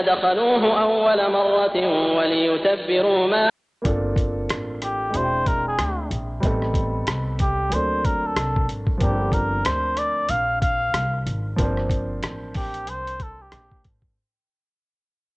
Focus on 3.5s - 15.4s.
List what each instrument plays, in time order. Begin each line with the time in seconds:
3.82 upright bass G1, upright piano A#3 C4 D4, kick, closed hi-hat
3.87 upright piano F4 A4
4.16 kick, closed hi-hat
4.49 upright bass A1, cross-stick, closed hi-hat
4.82 muted trumpet G4, cross-stick, closed hi-hat
5.10 upright piano G#3 C4 D4, closed hi-hat
5.15 upright bass E1, upright piano E4 F#4, muted trumpet C5
5.23 upright piano G5
5.46 muted trumpet A#4, kick, closed hi-hat
5.68 muted trumpet G#4
5.79 upright bass D2, cross-stick, closed hi-hat
6.11 upright bass A#1, closed hi-hat
6.40 upright bass A1, upright piano G3 B3 C4, kick, closed hi-hat
6.45 upright piano D#4 A4
6.62 cross-stick
6.74 kick, closed hi-hat
7.07 upright bass C2, cross-stick, closed hi-hat
7.39 muted trumpet G4, kick, closed hi-hat
7.69 upright bass D2, upright piano F#3 A#3 C4, closed hi-hat
7.74 upright piano D4 A4, muted trumpet C5
8.04 muted trumpet A#4, kick, closed hi-hat
8.26 muted trumpet A4
8.36 upright bass C2, cross-stick, closed hi-hat
8.56 kick
8.69 upright bass G#1, closed hi-hat
8.87 kick
8.98 upright bass G1, upright piano F3 A#3 C4, kick, closed hi-hat
9.03 upright piano D4 A#4, muted trumpet G4
9.32 muted trumpet A#4, kick, closed hi-hat
9.65 upright bass D2, muted trumpet C5, cross-stick, closed hi-hat
9.97 muted trumpet D5, cross-stick, closed hi-hat
10.29 upright bass A#1, muted trumpet F5, closed hi-hat
10.62 muted trumpet F5, kick, closed hi-hat
10.94 upright bass C2, cross-stick, closed hi-hat
11.26 upright bass G#1, closed hi-hat
11.56 upright bass G1, upright piano F3 A#3 C4, kick, closed hi-hat
11.61 upright piano D4 C5
11.77 cross-stick
11.89 kick, closed hi-hat
12.22 upright bass A1, cross-stick, closed hi-hat
12.54 muted trumpet G4, kick, open hi-hat
12.74 closed hi-hat
12.87 upright bass C2, muted trumpet C5, closed hi-hat
13.07 closed hi-hat
13.20 muted trumpet A4, kick, closed hi-hat
13.42 muted trumpet G4
13.52 upright bass A#1, cross-stick, closed hi-hat
13.72 kick
13.85 upright bass G#1, kick, closed hi-hat
14.02 kick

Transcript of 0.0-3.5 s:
دخلوه أول مرة وليتبروا ما